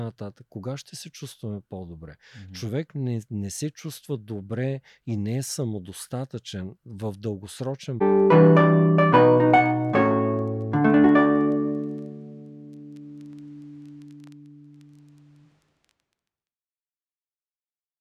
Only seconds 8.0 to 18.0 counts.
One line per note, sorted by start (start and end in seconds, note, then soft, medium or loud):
8.00 8.30 G3 medium
8.00 8.28 D4 soft
8.00 8.30 G4 medium
8.00 8.30 A4 soft
8.30 9.10 E3 medium
8.30 9.12 G3 soft
8.30 9.10 D4 soft
8.30 9.14 F#4 soft
8.30 8.56 B4 medium
8.57 8.97 D5 medium
8.98 9.12 D5 medium
9.12 9.91 B2 medium
9.12 9.91 B3 soft
9.12 9.38 D#4 soft
9.12 9.92 F#4 soft
9.12 9.53 B4 medium
9.40 9.92 D#4 soft
9.53 9.93 F#5 loud
9.93 10.74 A2 medium
9.93 10.73 A3 soft
9.93 10.73 C#4 soft
9.93 10.73 F#4 soft
9.93 10.75 C#5 medium
10.73 15.43 D3 medium
10.84 15.53 A3 medium
10.94 15.58 D4 medium
11.04 15.63 F#4 medium
11.15 15.65 D5 medium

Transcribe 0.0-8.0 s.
нататък. Кога ще се чувстваме по-добре? Mm-hmm. Човек не, не се чувства добре и не е самодостатъчен. В дългосрочен